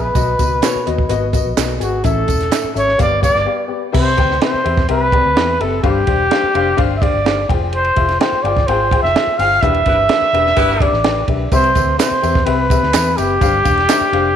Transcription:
Already playing: fingered electric bass A#1
0.00 trumpet B4
0.15 fingered electric bass B1, upright piano B2 B3 F#4 D#5, kick, closed hi-hat, tambourine
0.38 fingered electric bass C#2, upright piano B3 F#4 D#5, kick, closed hi-hat, tambourine
0.62 upright piano B3 F#4 C#5, snare, clap, closed hi-hat, tambourine
0.75 muted fingered electric bass stroke
0.86 fingered electric bass D#2, upright piano B3 F#4 D#5, closed hi-hat
0.98 kick
1.09 fingered electric bass G#1, upright piano B3 F#4 D#5, closed hi-hat, tambourine
1.32 upright piano B3 F#4 D#5, kick, closed hi-hat, tambourine
1.46 fingered electric bass A#1
1.57 fingered electric bass B1, upright piano B3 F#4 D#5, snare, clap, closed hi-hat, tambourine
1.79 fingered electric bass G#1, upright piano B3 F#4 G#4, trumpet F#4, closed hi-hat, tambourine
2.04 fingered electric bass A1, upright piano A2 C#4 A4 E5, trumpet A4, kick, closed hi-hat, tambourine
2.26 fingered electric bass E1, upright piano C#4 A4, kick, closed hi-hat, tambourine
2.40 snare, closed hi-hat
2.51 upright piano C#4 A4 E5, snare, clap, closed hi-hat, tambourine
2.64 muted fingered electric bass stroke
2.74 fingered electric bass G#1, upright piano C#4 A4 E5, trumpet C#5, closed hi-hat, tambourine
2.89 snare
2.98 fingered electric bass G1, upright piano G2 B3 G4 F5, trumpet D5, kick, closed hi-hat, tambourine
3.21 upright piano B3 G4 F5, trumpet D5, kick, closed hi-hat, tambourine
3.35 fingered electric bass G1, snare
3.45 upright piano B3 G4 F5
3.68 upright piano B3 G4 D5
3.92 fingered electric bass C2, upright piano C3 C4 G4 B4 E5, trumpet C5, kick, crash
4.17 fingered electric bass D2, upright piano C4 G4 B4 G5, kick, ride
4.31 snare
4.41 upright piano C4 G4 B4 E5, trumpet C5, snare, ride
4.54 muted fingered electric bass stroke
4.64 fingered electric bass E2, upright piano C4 G4 B4 E5, ride
4.77 kick, snare
4.89 fingered electric bass C2, upright piano C4 G4 B4 E5, trumpet B4, ride
5.12 upright piano C4 G4 B4 D5, kick, ride
5.25 fingered electric bass D2
5.36 fingered electric bass E2, upright piano C4 G4 B4 E5, snare, ride
5.60 fingered electric bass F#1, upright piano C4 G4 B4 E5, trumpet A4, ride
5.83 fingered electric bass G1, upright piano G2 D4 G4 C5 F5, trumpet G4, kick, ride
6.07 fingered electric bass E1, upright piano D4 G4 C5 D5, kick, ride
6.31 upright piano D4 G4 C5 F5, snare, ride
6.43 muted fingered electric bass stroke
6.54 fingered electric bass F1, upright piano D4 G4 C5 F5, ride
6.77 fingered electric bass G1, upright piano D4 G4 C5 F5, kick, ride
6.97 trumpet E5
7.01 upright piano D4 G4 C5 F5, trumpet D5, kick, ride
7.14 fingered electric bass G1
7.25 upright piano D4 G4 C5 F5, snare, ride
7.49 fingered electric bass F1, upright piano F4 G#4 C5 G5, kick, ride
7.73 trumpet C5, ride
7.85 ride
7.96 fingered electric bass F1, upright piano F4 G#4 C5 E5, kick, ride
8.09 snare, ride
8.20 upright piano F4 G#4 C5 G5, trumpet C5, snare, ride
8.32 muted fingered electric bass stroke
8.43 fingered electric bass G1, upright piano F4 G#4 C5 G5, trumpet D5, ride
8.57 kick, snare
8.67 fingered electric bass G#1, upright piano F4 G#4 C5 G5, trumpet C5, ride
8.91 upright piano F4 G#4 C5 G5, kick, ride
9.02 fingered electric bass F1, trumpet E5, snare
9.16 upright piano F4 G#4 C5 E5, snare, ride
9.27 muted fingered electric bass stroke
9.38 fingered electric bass G1, upright piano F4 G#4 C5 G5, trumpet F5, open hi-hat, ride
9.62 fingered electric bass E1, upright piano E3 D4 G4 B4 E5, trumpet E5, kick, hi-hat pedal, ride
9.74 ride
9.86 fingered electric bass G1, horn section B3 E4 G4 B4, upright piano D4 G4 B4 E5, kick, ride
10.09 upright piano D4 G4 B4 E5, snare, ride
10.22 muted fingered electric bass stroke
10.33 fingered electric bass E1, upright piano D4 G4 B4 E5, ride
10.46 snare
10.56 fingered electric bass G1, horn section B3 E4 G4 B4, upright piano D4 G4 B4 E5, kick, ride
10.80 upright piano D4 G4 B4 E5, trumpet D5, kick, ride
10.92 fingered electric bass A1, snare
11.04 upright piano D4 G4 B4 G5, snare, ride
11.28 fingered electric bass B1, upright piano D4 G4 B4 E5, kick, ride
11.52 fingered electric bass C2, upright piano C3 C4 G4 B4 E5, trumpet C5, kick, ride, tambourine
11.64 ride
11.74 fingered electric bass D2, upright piano C4 G4 B4 E5, kick, ride, tambourine
11.98 upright piano C4 G4 B4 E5, trumpet C5, snare, clap, ride, tambourine
12.11 muted fingered electric bass stroke
12.22 fingered electric bass E2, upright piano C4 G4 B4 E5, ride, tambourine
12.35 kick, snare
12.45 fingered electric bass C2, upright piano C4 G4 B4 E5, trumpet B4, ride
12.70 upright piano C4 G4 B4 E5, kick, ride, tambourine
12.83 fingered electric bass D2, snare
12.93 fingered electric bass E2, upright piano C4 G4 B4 E5, snare, clap, ride, tambourine
13.17 fingered electric bass F#1, upright piano C4 G4 B4 E5, trumpet G4, ride, tambourine
13.40 fingered electric bass G1, upright piano G2 D4 G4 C5 F5, kick, ride, tambourine
13.64 fingered electric bass E1, upright piano D4 G4 C5 F5, kick, ride, tambourine
13.78 snare, ride
13.89 upright piano D4 G4 C5 E5, snare, clap, ride, tambourine
14.01 muted fingered electric bass stroke
14.12 fingered electric bass F1, upright piano D4 G4 C5 F5, ride

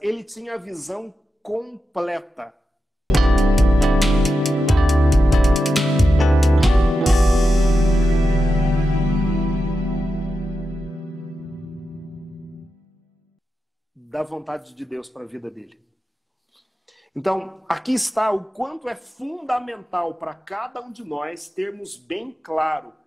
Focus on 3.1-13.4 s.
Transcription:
Already playing: ambient pad G3 E4
3.14 808-style bass D1, tine electric piano D3 C4 E4 F#4 D5, ambient pad D3 C4, kick, closed hi-hat
3.23 tine electric piano G4
3.38 closed hi-hat
3.58 808-style bass D1, kick, closed hi-hat
3.81 tine electric piano D3 C4 E4 G4 D5, closed hi-hat
4.02 808-style bass E1, snare, closed hi-hat
4.25 closed hi-hat
4.46 closed hi-hat
4.68 808-style bass D2, tine electric piano D3 C4 E4 G4 C5, kick, closed hi-hat
4.77 tine electric piano D5
4.89 closed hi-hat
5.12 808-style bass D1, kick, closed hi-hat
5.31 tine electric piano D3 C4 E4 G4 D5, kick, closed hi-hat
5.44 closed hi-hat
5.56 closed hi-hat
5.66 closed hi-hat
5.76 tine electric piano E5, snare, closed hi-hat
5.99 808-style bass D2, kick, closed hi-hat
6.19 tine electric piano D3 C4 E4 G4 B4 A5
6.43 closed hi-hat
6.58 tine electric piano E3 B3
6.62 808-style bass E1, ambient pad D3 G3 B3 E4, tine electric piano F#4 G4, kick, snare
6.69 tine electric piano D5
7.01 tine electric piano E3 B3
7.06 808-style bass E1, tine electric piano F#4 G4, kick, crash
7.12 tine electric piano D5

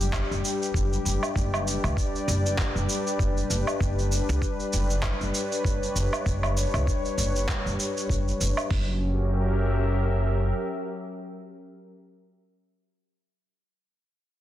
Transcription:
Already playing: upright bass F#1, analog synth pad G3 D4 G4
0.01 shaker
0.13 kick, clap, low woodblock, shaker
0.31 upright bass F#1, shaker
0.42 analog synth pad B4, shaker
0.62 shaker
0.74 upright bass F#1, kick, shaker
0.93 shaker
1.03 upright bass F#1, analog synth pad D5, shaker
1.23 low woodblock, shaker
1.36 upright bass F#1, kick, shaker
1.54 low woodblock, shaker
1.67 shaker
1.84 upright bass C#2, low woodblock, shaker
1.97 kick, shaker
2.15 shaker
2.28 upright bass F#1, shaker
2.46 shaker
2.58 kick, clap, shaker
2.76 upright bass F#1, shaker
2.89 shaker
3.07 shaker
3.19 upright bass F#1, kick, shaker
3.37 shaker
3.50 upright bass F#1, shaker
3.67 low woodblock, shaker
3.80 upright bass F#1, kick, shaker
3.99 shaker
4.12 shaker
4.29 upright bass C#2, shaker
4.42 kick, shaker
4.60 shaker
4.73 upright bass F#1, shaker
4.90 shaker
5.03 kick, clap, low woodblock, shaker
5.19 upright bass F#1, analog synth pad C#5, shaker
5.34 shaker
5.52 shaker
5.65 upright bass F#1, kick, shaker
5.83 shaker
5.96 upright bass F#1, shaker
6.13 low woodblock, shaker
6.26 upright bass F#1, kick, shaker
6.43 low woodblock, shaker
6.57 shaker
6.74 upright bass C#2, low woodblock, shaker
6.87 kick, shaker
7.05 shaker
7.18 upright bass F#1, shaker
7.36 shaker
7.48 kick, clap, shaker
7.66 upright bass F#1, shaker
7.80 shaker
7.97 shaker
8.09 upright bass F#1, kick, shaker
8.28 shaker
8.40 upright bass F#1, shaker
8.57 low woodblock, shaker
8.70 upright bass F#1, analog synth pad F#3, kick, open hi-hat
8.82 analog synth pad C#4
8.91 analog synth pad G4
9.00 analog synth pad A#4
9.09 analog synth pad E5

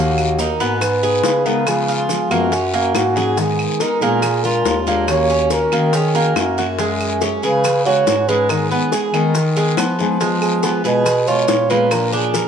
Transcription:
Already playing: bass clarinet D#2, steel-string acoustic guitar D#3 A#3 D#4 F#4, cuban tres A#3, muted trumpet F#4
0.18 claves, maracas
0.39 steel-string acoustic guitar D#3 A#3 D#4 F#4, cuban tres D#4, muted trumpet A#4, high bongo, short guiro, maracas
0.60 bass clarinet G#2, steel-string acoustic guitar A#3 D#4 F#4, cuban tres B3, short guiro, maracas
0.81 muted trumpet B4, muted steel-string acoustic guitar stroke, high bongo, long guiro, claves, maracas
1.02 steel-string acoustic guitar B3 D#4 G#4, cuban tres G#4, maracas
1.24 bass clarinet C#3, high bongo, low bongo, short guiro, maracas
1.45 steel-string acoustic guitar G#3 B3 D#4 G#4, cuban tres B3, muted trumpet A#4, short guiro, maracas
1.66 steel-string acoustic guitar C#3 F3 G#3 B3 F4, muted trumpet G#4, high bongo, long guiro, claves, maracas
1.88 cuban tres F4, high bongo, maracas
2.09 steel-string acoustic guitar F3 G#3 B3 F4, high bongo, short guiro, maracas
2.30 bass clarinet F#2, steel-string acoustic guitar F3 G#3 B3 F4, cuban tres A#3, muted trumpet F#4, high bongo, short guiro, claves, maracas
2.52 cuban tres C#4, muted steel-string acoustic guitar stroke, high bongo, long guiro, maracas
2.74 cuban tres A#3, steel-string acoustic guitar A#3 C#4 F#4, maracas
2.95 bass clarinet G#2, muted trumpet F#4, high bongo, low bongo, short guiro, claves, maracas
3.16 steel-string acoustic guitar F#3 A#3 C#4 F#4, cuban tres G#4, high bongo, short guiro, maracas
3.37 steel-string acoustic guitar D#3 G#3 B3 D#4 A#4, muted trumpet G#4, high bongo, long guiro, maracas
3.59 claves, maracas
3.80 steel-string acoustic guitar G#3 B3 D#4 A#4, cuban tres D#4, muted trumpet A#4, high bongo, short guiro, maracas
4.01 bass clarinet A#2, steel-string acoustic guitar G#3 B3 D#4 A#4, cuban tres A#3, muted trumpet G#4, short guiro, maracas
4.22 muted steel-string acoustic guitar stroke, high bongo, long guiro, claves, maracas
4.44 steel-string acoustic guitar G#3 D4 F4, cuban tres F4, muted trumpet A#4, maracas
4.65 bass clarinet D#2, high bongo, low bongo, short guiro, maracas
4.86 steel-string acoustic guitar G#3 D4 F4, cuban tres A#3, short guiro, maracas
5.08 steel-string acoustic guitar D#3 A#3 C#4 F#4, muted trumpet C#5, high bongo, long guiro, claves, maracas
5.29 cuban tres C#4, high bongo, maracas
5.50 steel-string acoustic guitar D#3 A#3 C#4 F#4, muted trumpet A#4, high bongo, short guiro, maracas
5.72 bass clarinet D#3, cuban tres A#3, steel-string acoustic guitar A#3 C#4 F#4, high bongo, short guiro, claves, maracas
5.93 cuban tres C#4, muted trumpet G#4, muted steel-string acoustic guitar stroke, high bongo, long guiro, maracas
6.14 cuban tres A#3, steel-string acoustic guitar A#3 C#4 F#4, maracas
6.36 bass clarinet F#2, muted trumpet F#4, high bongo, low bongo, short guiro, claves, maracas
6.58 steel-string acoustic guitar A#3 C#4 F#4, cuban tres F#4, high bongo, short guiro, maracas
6.79 steel-string acoustic guitar F#3 G#3 C#4 G#4, cuban tres G#3, high bongo, long guiro, maracas
7.00 muted trumpet G#4, claves, maracas
7.21 steel-string acoustic guitar F#3 G#3 C#4 G#4, cuban tres C#4, high bongo, short guiro, maracas
7.43 bass clarinet C#3, steel-string acoustic guitar G#3 C#4 G#4, cuban tres G#4, muted trumpet B4, short guiro, maracas
7.64 muted steel-string acoustic guitar stroke, high bongo, long guiro, claves, maracas
7.86 steel-string acoustic guitar G#3 C#4 G#4, cuban tres F#4, muted trumpet C#5, maracas
8.07 bass clarinet G#2, high bongo, low bongo, short guiro, maracas
8.28 cuban tres G#3, steel-string acoustic guitar G#3 C#4 G#4, muted trumpet B4, short guiro, maracas
8.49 steel-string acoustic guitar D#3 G#3 B3 D#4 G#4, muted trumpet A#4, high bongo, long guiro, claves, maracas
8.71 cuban tres B3, muted trumpet G#4, high bongo, maracas
8.92 steel-string acoustic guitar G#3 B3 D#4 G#4, cuban tres G#4, high bongo, short guiro, maracas
9.13 bass clarinet D#3, steel-string acoustic guitar G#3 B3 D#4 G#4, cuban tres D#4, high bongo, short guiro, claves, maracas
9.35 muted steel-string acoustic guitar stroke, high bongo, long guiro, maracas
9.56 cuban tres G#3, steel-string acoustic guitar B3 D#4 G#4, maracas
9.77 bass clarinet F3, cuban tres B3, high bongo, low bongo, short guiro, claves, maracas
9.99 steel-string acoustic guitar G#3 B3 D#4 G#4, high bongo, short guiro, maracas
10.20 steel-string acoustic guitar F3 G#3 B3 F4, cuban tres G#3, high bongo, long guiro, maracas
10.41 muted trumpet G#4, claves, maracas
10.63 steel-string acoustic guitar F3 G#3 B3 F4, cuban tres B3, high bongo, short guiro, maracas
10.84 bass clarinet B2, steel-string acoustic guitar G#3 B3 F4, cuban tres G#4, muted trumpet B4, short guiro, maracas
11.05 muted steel-string acoustic guitar stroke, high bongo, long guiro, claves, maracas
11.27 steel-string acoustic guitar G#3 B3 F4, cuban tres F4, muted trumpet C#5, maracas
11.48 bass clarinet A#2, high bongo, low bongo, short guiro, maracas
11.70 steel-string acoustic guitar G#3 B3 F4, cuban tres A#3, muted trumpet B4, short guiro, maracas
11.91 steel-string acoustic guitar F3 A#3 D4 F4, muted trumpet A#4, high bongo, long guiro, claves, maracas
12.13 cuban tres D4, muted trumpet G#4, high bongo, maracas
12.34 steel-string acoustic guitar F3 A#3 D4 F4, cuban tres A#4, high bongo, short guiro, maracas

